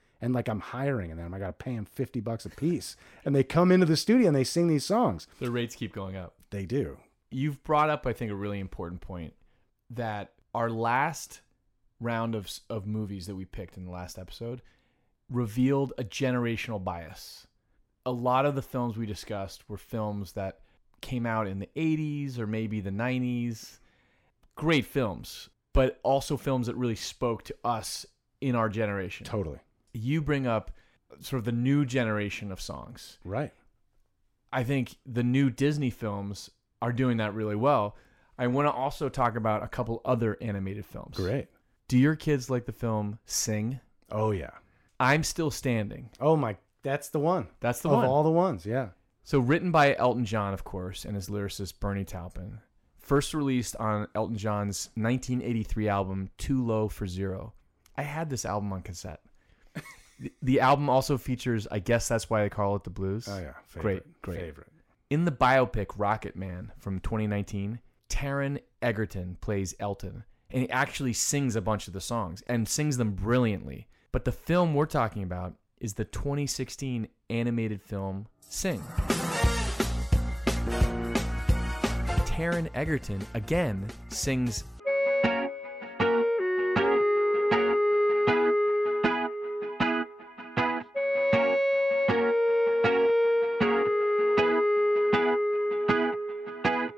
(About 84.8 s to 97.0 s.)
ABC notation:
X:1
M:4/4
L:1/8
Q:"Swing 16ths" 1/4=79
K:F#mix
V:1 name="Clarinet"
c2 z A F G2 G- | G4- G z3 | c3 A2 A2 G- | G6- G z |]
V:2 name="Clean electric guitar"
z [A,CFA] z [A,CFA] z [A,CFA] z [A,CFA] | z [B,EGB] z [B,EGB] z [B,EGB] z [B,EGB] | z [A,CFA] z [A,CFA] z [A,CFA] z [A,CFA] | z [B,EGB] z [B,EGB] z [B,EGB] z [B,EGB] |]